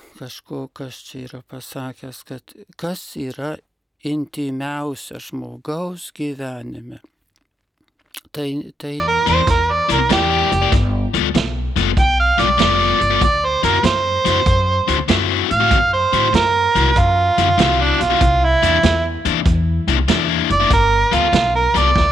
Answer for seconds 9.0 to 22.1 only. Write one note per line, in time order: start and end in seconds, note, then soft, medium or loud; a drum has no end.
9.00 9.17 E2 medium
9.08 9.27 A#4 loud
9.26 9.42 E2 medium
9.26 9.40 C4 medium
9.26 9.40 E4 medium
9.26 9.40 A#4 medium
9.26 9.48 C5 loud
9.26 9.40 D5 medium
9.26 closed hi-hat medium
9.47 9.79 E2 medium
9.47 9.73 A#4 medium
9.47 kick loud
9.47 snare soft
9.47 closed hi-hat medium
9.71 9.90 D5 medium
9.89 10.05 C2 medium
9.89 9.99 C4 medium
9.89 9.98 E4 medium
9.89 9.98 A#4 loud
9.89 10.13 A#4 medium
9.89 9.98 D5 medium
9.89 closed hi-hat medium
9.99 muted overdriven electric guitar stroke medium
10.09 10.42 E2 medium
10.09 10.30 C4 medium
10.09 10.30 E4 medium
10.09 10.71 G4 loud
10.09 10.30 A#4 medium
10.09 10.29 D5 medium
10.09 snare loud
10.09 closed hi-hat medium
10.30 10.50 C4 medium
10.30 10.51 E4 medium
10.30 10.51 A#4 medium
10.30 10.51 D5 medium
10.52 10.67 F1 medium
10.52 muted overdriven electric guitar stroke soft
10.52 closed hi-hat medium
10.62 10.73 C4 medium
10.62 10.72 E4 medium
10.62 10.72 A#4 medium
10.62 10.72 D5 medium
10.72 11.04 G1 medium
10.72 kick loud
10.72 snare soft
10.72 closed hi-hat medium
11.14 11.30 D2 medium
11.14 11.27 G3 medium
11.14 11.27 B3 medium
11.14 11.28 F4 medium
11.14 11.28 A4 medium
11.14 closed hi-hat medium
11.34 11.66 B1 medium
11.34 muted overdriven electric guitar stroke soft
11.34 snare loud
11.34 closed hi-hat medium
11.76 11.92 F1 medium
11.76 11.89 G3 medium
11.76 11.90 B3 medium
11.76 11.90 F4 medium
11.76 11.90 A4 medium
11.76 snare soft
11.76 closed hi-hat medium
11.97 12.29 B1 medium
11.97 12.18 G5 medium
11.97 kick loud
11.97 closed hi-hat medium
12.20 12.42 F5 medium
12.38 12.55 B1 medium
12.38 12.49 G3 medium
12.38 12.48 B3 medium
12.38 12.48 F4 medium
12.38 12.47 A4 loud
12.38 13.20 D5 medium
12.38 closed hi-hat medium
12.48 muted overdriven electric guitar stroke medium
12.58 12.91 F1 medium
12.58 12.79 G3 medium
12.58 12.79 B3 medium
12.58 12.78 F4 medium
12.58 12.78 A4 medium
12.58 snare loud
12.58 closed hi-hat medium
12.79 12.99 G3 medium
12.79 12.99 B3 medium
12.79 13.00 F4 medium
12.79 13.00 A4 medium
13.00 13.17 G1 medium
13.00 muted overdriven electric guitar stroke soft
13.00 closed hi-hat medium
13.10 13.22 G3 medium
13.10 13.21 B3 medium
13.10 13.21 F4 medium
13.10 13.21 A4 medium
13.21 13.53 D2 medium
13.21 13.46 D5 loud
13.21 kick loud
13.21 closed hi-hat medium
13.45 13.64 C5 medium
13.63 13.79 F#2 medium
13.63 13.76 D3 medium
13.63 13.77 C4 medium
13.63 13.77 E4 medium
13.63 13.77 F#4 medium
13.63 13.87 A#4 medium
13.63 closed hi-hat medium
13.83 14.15 F#2 medium
13.83 15.06 C5 loud
13.83 muted overdriven electric guitar stroke soft
13.83 snare loud
13.83 closed hi-hat medium
14.25 14.41 F#2 medium
14.25 14.39 D3 medium
14.25 14.39 C4 medium
14.25 14.39 E4 medium
14.25 14.39 F#4 medium
14.25 snare soft
14.25 closed hi-hat medium
14.46 14.78 F#2 loud
14.46 kick loud
14.46 closed hi-hat medium
14.87 15.04 D2 medium
14.87 14.98 D3 medium
14.87 14.98 C4 medium
14.87 14.98 E4 medium
14.87 14.97 F#4 loud
14.87 closed hi-hat medium
14.98 muted overdriven electric guitar stroke soft
15.08 15.41 F#2 medium
15.08 15.29 D3 medium
15.08 15.28 C4 medium
15.08 15.28 E4 medium
15.08 15.28 F#4 medium
15.08 snare loud
15.08 closed hi-hat medium
15.29 15.49 D3 medium
15.29 15.49 C4 medium
15.29 15.49 E4 medium
15.29 15.50 F#4 medium
15.50 15.67 A2 medium
15.50 15.92 F5 loud
15.50 muted overdriven electric guitar stroke soft
15.50 closed hi-hat medium
15.60 15.77 D3 medium
15.60 15.77 C4 medium
15.60 15.77 E4 medium
15.60 15.77 F#4 loud
15.71 16.03 F#2 medium
15.71 kick loud
15.71 closed hi-hat medium
15.93 16.33 C5 medium
16.13 16.28 A2 medium
16.13 16.26 D3 medium
16.13 16.26 C4 medium
16.13 16.27 E4 medium
16.13 16.27 F#4 medium
16.13 closed hi-hat medium
16.33 16.65 F#2 loud
16.33 17.00 A#4 loud
16.33 muted overdriven electric guitar stroke medium
16.33 snare loud
16.33 closed hi-hat medium
16.75 16.91 C2 medium
16.75 16.89 D3 medium
16.75 16.89 C4 medium
16.75 16.89 E4 medium
16.75 16.89 F#4 medium
16.75 closed hi-hat medium
16.96 17.28 F#2 medium
16.96 17.84 F4 loud
16.96 kick loud
16.96 closed hi-hat medium
17.38 17.54 F#2 medium
17.38 17.48 D3 medium
17.38 17.48 C4 medium
17.38 17.47 E4 loud
17.38 17.47 F#4 loud
17.38 closed hi-hat medium
17.48 muted overdriven electric guitar stroke soft
17.58 17.90 C2 medium
17.58 17.79 D3 medium
17.58 17.79 C4 medium
17.58 17.78 E4 medium
17.58 17.78 F#4 medium
17.58 snare loud
17.58 closed hi-hat medium
17.79 17.99 D3 medium
17.79 17.99 C4 medium
17.79 18.03 D4 medium
17.79 18.00 E4 medium
17.79 18.00 F#4 medium
18.00 18.16 B1 medium
18.00 18.46 F4 loud
18.00 muted overdriven electric guitar stroke soft
18.00 snare soft
18.00 closed hi-hat medium
18.10 18.21 D3 medium
18.10 18.21 C4 medium
18.10 18.21 E4 medium
18.10 18.21 F#4 loud
18.21 18.53 C2 medium
18.21 kick loud
18.21 closed hi-hat medium
18.44 19.04 E4 loud
18.62 18.79 E2 medium
18.62 18.76 C3 medium
18.62 18.76 A#3 medium
18.62 18.76 D4 medium
18.62 18.76 E4 medium
18.62 closed hi-hat medium
18.83 19.15 E2 medium
18.83 muted overdriven electric guitar stroke soft
18.83 snare loud
18.83 closed hi-hat medium
19.25 19.41 E2 medium
19.25 19.39 C3 medium
19.25 19.39 A#3 medium
19.25 19.39 D4 medium
19.25 19.39 E4 medium
19.25 closed hi-hat medium
19.45 19.78 E2 loud
19.45 kick loud
19.45 closed hi-hat medium
19.87 20.03 C2 medium
19.87 19.98 C3 medium
19.87 19.98 A#3 loud
19.87 19.97 D4 loud
19.87 19.97 E4 loud
19.87 closed hi-hat medium
19.98 muted overdriven electric guitar stroke medium
20.08 20.40 E2 medium
20.08 20.29 C3 medium
20.08 20.29 A#3 medium
20.08 20.28 D4 medium
20.08 20.28 E4 medium
20.08 snare loud
20.08 closed hi-hat medium
20.29 20.49 C3 medium
20.29 20.49 A#3 medium
20.29 20.49 D4 medium
20.29 20.49 E4 medium
20.50 20.66 F1 medium
20.50 20.71 D5 medium
20.50 muted overdriven electric guitar stroke soft
20.50 closed hi-hat medium
20.60 20.71 C3 medium
20.60 20.71 A#3 medium
20.60 20.71 D4 medium
20.60 20.70 E4 medium
20.70 21.03 G1 medium
20.70 21.16 A#4 loud
20.70 kick loud
20.70 snare soft
20.70 closed hi-hat medium
21.11 21.28 D2 medium
21.11 21.25 G3 medium
21.11 21.26 B3 medium
21.11 21.26 F4 medium
21.11 21.54 F4 medium
21.11 21.26 A4 medium
21.11 closed hi-hat medium
21.32 21.65 B1 loud
21.32 muted overdriven electric guitar stroke soft
21.32 snare loud
21.32 closed hi-hat medium
21.55 21.79 A#4 medium
21.74 21.91 C2 medium
21.74 21.88 G3 medium
21.74 21.88 B3 medium
21.74 21.88 F4 medium
21.74 21.89 A4 loud
21.74 22.12 D5 medium
21.74 closed hi-hat medium
21.96 22.12 D2 loud
21.96 kick loud
21.96 snare medium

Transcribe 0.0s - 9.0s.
kažko, kas čia yra pasakęs, kad kas yra intimiausia žmogaus gyvenime. Tai, tai